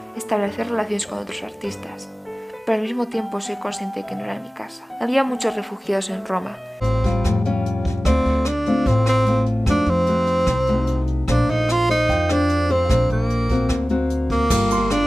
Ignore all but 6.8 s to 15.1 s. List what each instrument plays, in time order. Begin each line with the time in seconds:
Already playing: upright bass A1, nylon-string guitar A2 G3 F4, tenor saxophone C4
6.84 closed hi-hat
7.04 nylon-string guitar G3 F4, kick, closed hi-hat
7.24 upright bass F2, nylon-string guitar A2, kick, cross-stick, closed hi-hat
7.45 nylon-string guitar G3 C#4 F4, closed hi-hat
7.66 closed hi-hat
7.85 kick, closed hi-hat
8.05 upright bass D2, nylon-string guitar D3 A3 C4 F4, tenor saxophone C4, grand piano D5, kick, cross-stick, closed hi-hat
8.25 upright bass D2, closed hi-hat
8.45 tenor saxophone D4, cross-stick, closed hi-hat
8.66 nylon-string guitar A3 C4 F4, closed hi-hat
8.86 upright bass A1, nylon-string guitar A2, tenor saxophone C4, kick, closed hi-hat
9.06 tenor saxophone C4, cross-stick, closed hi-hat
9.26 nylon-string guitar A3 C4 F4, closed hi-hat
9.46 closed hi-hat
9.66 upright bass F2, nylon-string guitar F3 A3 D#4 F#4, tenor saxophone D4, kick, cross-stick, closed hi-hat
9.86 upright bass F2, tenor saxophone C4, closed hi-hat
10.06 nylon-string guitar A3 D#4 F#4, closed hi-hat
10.27 closed hi-hat
10.46 upright bass C2, nylon-string guitar C3, kick, cross-stick, closed hi-hat
10.67 nylon-string guitar A3 D#4 F#4, closed hi-hat
10.87 closed hi-hat
11.07 closed hi-hat
11.28 upright bass A#1, nylon-string guitar A#3 D4 A4 C5, tenor saxophone D4, kick, cross-stick, closed hi-hat
11.48 upright bass A#1, tenor saxophone D#4, closed hi-hat
11.69 tenor saxophone F4, cross-stick, closed hi-hat
11.89 tenor saxophone D#4, nylon-string guitar A4 C5, closed hi-hat
12.09 upright bass F2, nylon-string guitar F3, grand piano G5, kick, closed hi-hat
12.29 nylon-string guitar D4 A4 C5, tenor saxophone D4, cross-stick, closed hi-hat
12.49 closed hi-hat
12.69 tenor saxophone C4, nylon-string guitar D4 A4 C5, closed hi-hat
12.89 upright bass A#1, nylon-string guitar A#3 D4 A4 C5, kick, cross-stick, closed hi-hat
13.10 upright bass A#1, tenor saxophone A#3, closed hi-hat
13.30 closed hi-hat
13.49 nylon-string guitar A#3 C4 F#4, kick, closed hi-hat
13.69 upright bass D2, nylon-string guitar D3, kick, cross-stick, closed hi-hat
13.89 nylon-string guitar A#3 C4 F#4, closed hi-hat
14.10 closed hi-hat
14.30 tenor saxophone A#3, kick, closed hi-hat
14.50 upright bass G1, nylon-string guitar G3 A#3 F4 A4, kick, cross-stick, crash, shaker
14.70 grand piano C6, closed hi-hat, shaker
14.90 nylon-string guitar A#3 F4 A4, tenor saxophone D4, cross-stick, closed hi-hat